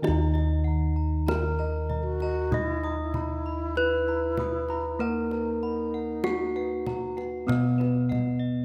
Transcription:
0.00 1.24 D#3 medium
0.00 2.51 D#3 medium
0.00 3.72 D#4 medium
0.00 0.32 D#5 medium
0.04 7.46 D#2 loud
0.04 1.28 D#4 medium
0.04 0.39 A#5 medium
0.04 kendang high medium
0.34 0.63 D#5 medium
0.34 0.70 D#5 medium
0.34 kendang slap soft
0.64 0.94 F#5 medium
0.64 1.01 A#5 soft
0.96 1.25 A#5 medium
1.27 1.35 E4 soft
1.27 2.52 A#4 medium
1.27 1.56 A#5 medium
1.27 1.63 A#5 medium
1.27 kendang slap soft
1.27 kendang high medium
1.59 1.94 D#5 medium
1.59 1.88 A#5 medium
1.89 2.18 D#5 medium
1.89 2.25 A#5 medium
1.89 kendang low soft
2.00 2.63 F#4 loud
2.00 2.04 A#4 loud
2.20 2.56 D#5 medium
2.20 2.50 A#5 medium
2.20 kendang slap soft
2.51 5.00 D#4 medium
2.51 3.77 D#5 medium
2.51 2.87 B5 medium
2.51 2.81 D#6 medium
2.51 kendang low medium
2.62 3.00 E4 loud
2.83 3.18 A#5 medium
2.83 3.12 D#6 medium
2.83 kendang slap soft
3.01 5.10 E4 loud
3.14 3.43 A#5 medium
3.14 3.49 B5 medium
3.14 kendang slap soft
3.14 kendang low medium
3.46 3.74 B5 medium
3.75 3.85 E4 soft
3.75 5.01 B4 medium
3.75 4.11 B5 medium
3.75 4.06 B5 medium
3.75 kendang slap soft
4.08 4.42 A#5 medium
4.08 4.36 B5 medium
4.37 4.73 B5 medium
4.37 4.67 D#6 soft
4.37 kendang slap soft
4.37 kendang high soft
4.37 kendang low medium
4.69 5.04 A#5 medium
4.69 4.98 B5 medium
4.69 kendang slap soft
4.99 7.48 A#3 medium
4.99 6.24 A#4 medium
4.99 8.65 A#4 medium
4.99 5.35 F#5 medium
4.99 5.30 A#5 medium
5.08 7.52 D#4 medium
5.31 5.66 B4 medium
5.31 5.61 A#5 medium
5.31 kendang slap soft
5.63 5.97 F#5 medium
5.63 5.91 B5 medium
5.94 6.22 F#5 medium
6.24 6.33 E4 soft
6.24 7.48 F#4 medium
6.24 6.53 F#5 medium
6.24 6.59 F#5 medium
6.24 kendang slap soft
6.24 kendang high medium
6.56 6.90 B4 medium
6.56 6.84 F#5 medium
6.86 7.21 F#5 medium
6.86 7.15 A#5 medium
6.86 kendang high soft
6.86 kendang low soft
7.17 7.52 B4 medium
7.17 7.46 F#5 medium
7.17 kendang slap soft
7.47 8.65 B2 medium
7.47 8.65 B3 medium
7.47 7.76 B4 soft
7.47 7.83 D#5 medium
7.47 kendang high medium
7.47 kendang low medium
7.78 8.07 B4 medium
7.78 8.14 B4 medium
7.78 kendang slap soft
8.09 8.45 D#5 medium
8.09 8.38 F#5 medium
8.09 kendang slap soft
8.09 kendang low medium
8.39 8.65 D#5 medium

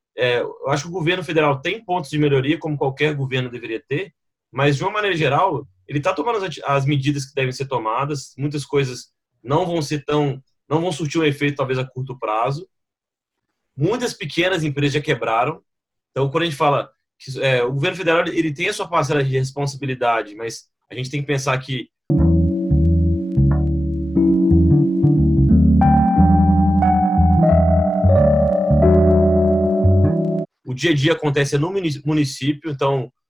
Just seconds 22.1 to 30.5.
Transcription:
22.10 24.12 F#3 medium
22.10 24.12 C#4 soft
22.10 24.12 E4 medium
22.17 22.45 E2 medium
22.70 22.84 D2 medium
22.84 23.12 E2 medium
23.37 23.51 C#2 medium
23.51 24.32 D2 medium
24.16 24.62 F#3 medium
24.16 24.63 C#4 medium
24.16 24.63 E4 medium
24.51 24.67 E2 medium
24.70 24.81 D3 medium
25.03 25.15 D3 medium
25.17 25.34 D2 medium
25.37 25.48 C#2 medium
25.49 25.79 D#2 medium
25.49 26.13 F#3 medium
25.49 26.12 A3 medium
25.49 26.13 C4 soft
25.81 26.00 D2 medium
25.81 26.85 G5 medium
26.16 26.99 E2 loud
26.16 28.79 F#3 medium
26.16 28.78 G3 soft
26.16 28.79 D4 soft
26.82 27.45 F#5 loud
27.17 27.33 E2 medium
27.37 27.48 E3 medium
27.43 27.49 D#5 medium
27.49 27.79 E2 medium
27.49 28.12 E5 medium
28.03 28.15 F#2 medium
28.09 28.15 C#5 medium
28.15 28.45 D2 medium
28.15 28.84 D5 medium
28.70 28.81 D2 medium
28.82 29.65 E2 loud
28.82 29.78 G3 soft
28.82 29.78 D4 soft
28.82 29.79 F#4 medium
28.82 30.46 E5 medium
29.84 30.05 F#2 medium
30.03 30.46 E3 medium

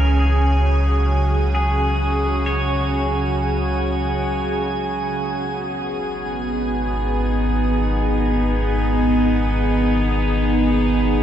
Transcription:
0.00 5.14 C#2 medium
0.00 5.18 C#3 medium
0.00 6.30 C#4 medium
0.00 7.91 F#4 medium
0.00 11.23 G#4 medium
0.00 0.19 A#4 medium
0.00 6.64 G#5 medium
0.00 11.23 G#5 medium
0.19 1.53 G#4 medium
1.55 2.49 G#4 medium
2.46 4.69 C#5 medium
5.17 11.23 G#1 medium
5.17 11.23 B3 medium
5.69 11.23 D#4 medium

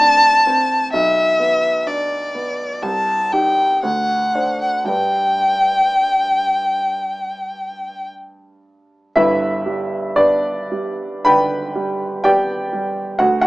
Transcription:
0.00 0.95 A2 soft
0.00 0.47 C4 soft
0.00 0.95 D4 soft
0.00 0.92 A5 loud
0.47 0.94 C4 soft
0.93 2.79 B1 medium
0.93 1.88 E5 medium
1.40 2.15 B3 soft
1.86 2.63 D4 soft
1.86 2.84 D5 medium
2.35 2.83 B3 soft
2.82 3.81 C2 medium
2.82 3.34 A5 medium
3.32 3.80 D#4 soft
3.32 3.80 G4 soft
3.32 3.83 G5 medium
3.83 4.86 D2 soft
3.83 4.61 F#5 medium
4.35 4.85 D4 soft
4.35 4.86 C5 soft
4.62 4.88 F#5 medium
4.85 9.10 G2 soft
4.85 9.10 G3 soft
4.85 9.11 D4 soft
4.85 9.11 B4 soft
4.85 8.07 G5 medium
9.16 11.22 G1 medium
9.16 11.22 G2 medium
9.16 10.13 E4 medium
9.16 10.13 B4 medium
9.16 10.16 E5 medium
9.66 10.49 G3 soft
10.16 11.04 B3 soft
10.16 11.22 D4 medium
10.16 11.22 B4 medium
10.16 11.25 D5 medium
10.72 11.57 G3 soft
11.25 12.05 D3 medium
11.25 12.21 B4 medium
11.25 12.21 G5 medium
11.25 12.24 B5 loud
11.75 12.53 G3 soft
12.24 13.01 B3 soft
12.24 13.16 G4 medium
12.24 13.16 D5 medium
12.24 13.19 G5 medium
12.73 13.20 G3 soft
13.19 13.46 D2 medium
13.19 13.41 F#4 medium
13.19 13.40 F#5 medium
13.41 13.46 F#4 medium
13.41 13.46 F#5 medium

